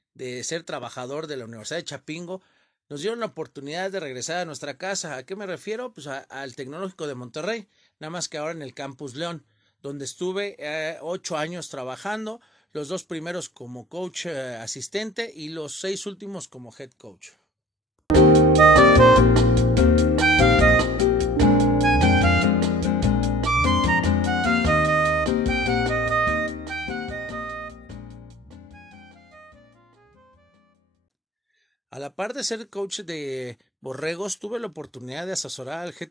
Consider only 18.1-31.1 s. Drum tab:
HH |xxxxxxxx|xxxxxxxx|xxxxxxxx|xxxxxxxx|
SD |r--r--r-|--r--r--|r--r--r-|--r--r--|
BD |o--oo--o|o--oo--o|o--oo--o|o--oo--o|

HH |xxxxxxxx|xxxxxxxx|xxxxxxxx|xxxxxxxx|
SD |r--r--r-|--r--r--|r--r--r-|--r--r--|
BD |o--oo--o|o--oo--o|o--oo--o|o--oo--o|